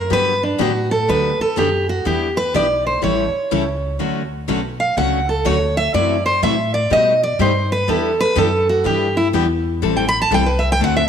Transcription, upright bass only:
0.11 0.58 G2 medium
0.59 1.07 A2 medium
1.08 1.37 D2 medium
1.39 muted upright bass stroke soft
1.57 2.04 F#2 medium
2.05 2.53 E2 medium
2.54 3.01 B1 medium
3.03 3.31 A1 loud
3.33 muted upright bass stroke soft
3.51 3.98 C#2 loud
4.00 4.47 D2 medium
4.48 4.95 B1 medium
4.97 5.44 C#2 medium
5.45 5.92 D2 medium
5.94 6.41 F#2 medium
6.42 6.90 A2 medium
6.91 7.38 B2 medium
7.39 7.86 G2 medium
7.88 8.35 E2 medium
8.36 8.84 F#2 loud
8.85 9.32 G2 loud
9.34 9.81 E2 loud
9.82 10.29 A1 medium
10.31 10.78 C2 medium
10.80 11.09 D2 loud

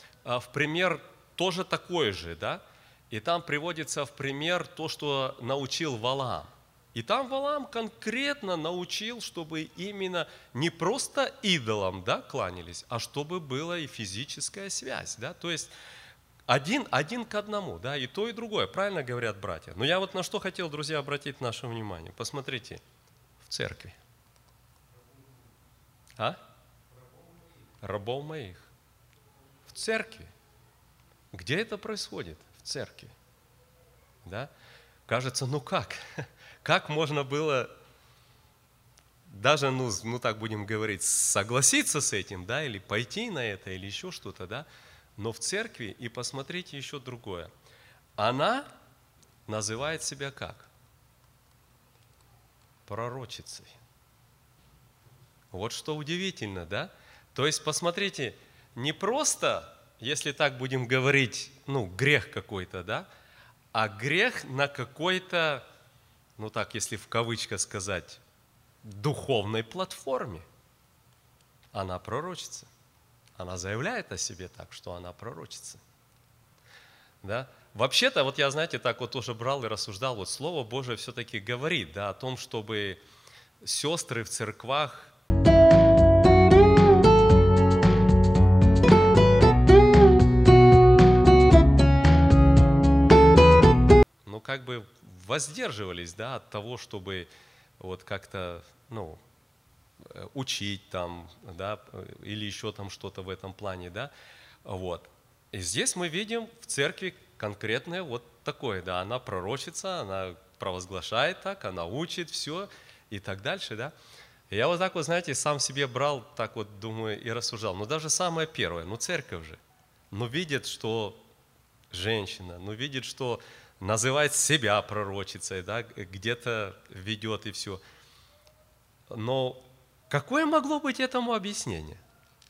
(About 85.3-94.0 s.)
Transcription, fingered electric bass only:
85.30 85.62 F#1 medium
85.71 85.93 G#1 medium
85.97 86.19 F#1 medium
86.24 86.46 F#2 loud
86.51 86.72 F#1 medium
86.77 86.99 F#1 medium
87.03 87.25 G#1 medium
87.30 87.73 F#1 medium
87.82 88.04 G#1 medium
88.09 88.30 F#1 medium
88.35 88.57 F#2 loud
88.61 88.83 F#1 medium
88.88 89.09 F#1 medium
89.14 89.36 G#1 medium
89.41 89.84 B1 medium
89.94 90.15 C#2 medium
90.20 90.41 B1 medium
90.46 90.67 B2 loud
90.72 90.94 B1 medium
90.98 91.20 B1 medium
91.24 91.46 C#2 medium
91.51 91.94 C#2 loud
92.03 92.25 D#2 medium
92.31 92.58 C#2 medium
92.57 92.78 C#3 loud
92.83 93.04 C#2 medium
93.09 93.31 C#2 medium
93.35 93.57 D#2 loud
93.63 94.03 B1 loud

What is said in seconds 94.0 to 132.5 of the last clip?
ну, как бы воздерживались, да, от того, чтобы вот как-то, ну, учить там, да, или еще там что-то в этом плане, да, вот. И здесь мы видим в церкви конкретное вот такое, да, она пророчится, она провозглашает так, она учит все и так дальше, да. Я вот так вот, знаете, сам себе брал, так вот думаю и рассуждал. Ну даже самое первое, ну церковь же, ну видит, что женщина, ну видит, что называет себя пророчицей, да, где-то ведет и все. Но какое могло быть этому объяснение?